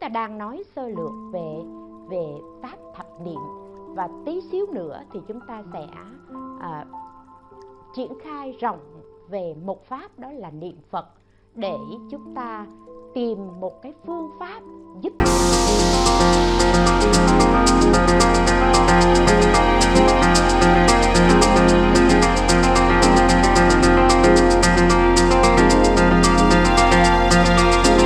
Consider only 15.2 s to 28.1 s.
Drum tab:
SH |x-xxxxxxx-xxxxxx|x-xxxxxxx-xxxxxx|x-xxxxxxx-xxxxxx|x-xxxxxxx-xxxxxx|

SH |x-xxxxxxx-xxxxxx|x-xxxxxxx-xxxxxx|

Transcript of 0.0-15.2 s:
ta đang nói sơ lược về về pháp thập niệm. Và tí xíu nữa thì chúng ta sẽ à, triển khai rộng về một pháp đó là niệm phật, để chúng ta tìm một cái phương pháp giúp